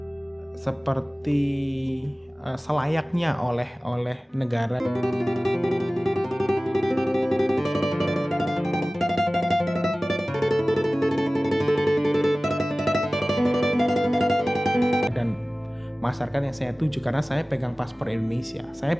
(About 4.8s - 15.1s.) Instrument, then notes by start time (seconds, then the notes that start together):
nylon-string guitar
4.85 B2
4.95 G4
5.03 G4
5.13 G4
5.20 F4
5.27 G4
5.36 G4
5.45 G4
5.54 F3
5.63 G4
5.71 G4
5.80 G4
5.88 F4
5.96 G4
6.06 G4
6.16 G4
6.24 C3
6.31 G4
6.40 G4
6.49 G4
6.57 E4
6.66 G4
6.75 G4
6.83 G4
6.90 C4
6.97 G4
7.07 G4
7.14 G4
7.22 E4
7.31 G4
7.39 G4
7.49 G4
7.57 D3
7.65 D5
7.75 D5
7.82 D5
7.91 F3
8.00 D5
8.07 D5
8.16 D5
8.24 F3
8.31 F5
8.40 F5
8.47 F5
8.56 F3
8.65 G5
8.73 G5
8.82 G5
8.94 F3
9.01 F5
9.09 F5
9.17 F5
9.27 F3
9.34 F5
9.42 F5
9.50 F5
9.60 F3
9.67 E5
9.75 E5
9.84 E5
9.93 F3
10.02 D5
10.10 D5
10.19 D5
10.28 C#3
10.34 A4
10.42 A4
10.51 A4
10.59 E4
10.68 A4
10.76 A4
10.84 A4
10.93 C#4
11.02 A4
11.11 A4
11.18 A4
11.26 E4
11.35 A4
11.44 A4
11.51 A4
11.60 D3
11.68 A4
11.77 A4
11.87 A4
11.97 D4
12.05 A4
12.14 A4
12.24 A4
12.34 D4
12.44 E5
12.51 E5
12.60 E5
12.71 D4
12.79 E5
12.87 E5
12.95 E5
13.03 D3
13.13 D5
13.22 D5
13.29 D5
13.37 B3
13.45 D5
13.54 D5
13.63 D5
13.73 B3
13.79 F5
13.88 F5
13.96 F5
14.04 B3
14.13 F5
14.21 F5
14.30 F5
14.39 D3
14.47 G5
14.55 G5
14.66 G5
14.74 B3
14.82 G5
14.93 G5
15.03 G5